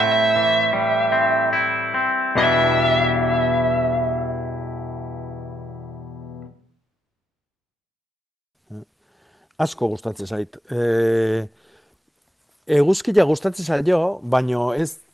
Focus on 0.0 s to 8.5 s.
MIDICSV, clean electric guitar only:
0, 0, Header, 1, 2, 480
1, 0, Start_track
1, 0, Key_signature, 1, "minor"
1, 0, Tempo, 776197
1, 945, Tempo, 839161
1, 1425, Time_signature, 6, 3, 24, 8
1, 1425, Tempo, 865801
1, 4850, End_track
2, 0, Start_track
2, 0, Title_t, "Clean electric guitar"
2, 0, Program_c, 0, 27
2, 0, Note_on_c, 0, 45, 39
2, 0, Note_on_c, 0, 52, 36
2, 0, Note_on_c, 0, 55, 37
2, 0, Note_on_c, 0, 60, 36
2, 0, Note_on_c, 0, 64, 39
2, 218, Note_off_c, 0, 55, 0
2, 221, Note_off_c, 0, 52, 0
2, 223, Note_on_c, 0, 52, 32
2, 451, Note_on_c, 0, 55, 35
2, 685, Note_off_c, 0, 60, 0
2, 692, Note_on_c, 0, 60, 32
2, 700, Note_off_c, 0, 64, 0
2, 945, Note_on_c, 0, 64, 31
2, 1175, Note_off_c, 0, 60, 0
2, 1181, Note_off_c, 0, 45, 0
2, 1182, Note_on_c, 0, 60, 31
2, 1418, Note_on_c, 0, 40, 50
2, 1419, Note_off_c, 0, 52, 0
2, 1421, Note_on_c, 0, 47, 51
2, 1424, Note_off_c, 0, 55, 0
2, 1425, Note_off_c, 0, 60, 0
2, 1425, Note_off_c, 0, 64, 0
2, 1426, Note_on_c, 0, 52, 47
2, 1432, Note_on_c, 0, 55, 46
2, 1432, Note_on_c, 0, 62, 47
2, 1438, Note_on_c, 0, 64, 50
2, 3678, Note_off_c, 0, 40, 0
2, 3681, Note_off_c, 0, 47, 0
2, 3686, Note_off_c, 0, 52, 0
2, 3692, Note_off_c, 0, 55, 0
2, 3692, Note_off_c, 0, 62, 0
2, 3698, Note_off_c, 0, 64, 0
2, 4850, End_track
0, 0, End_of_file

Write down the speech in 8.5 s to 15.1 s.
eh. Asko gustatzen zait. E, eguzkia gustatzen zaio, baino ez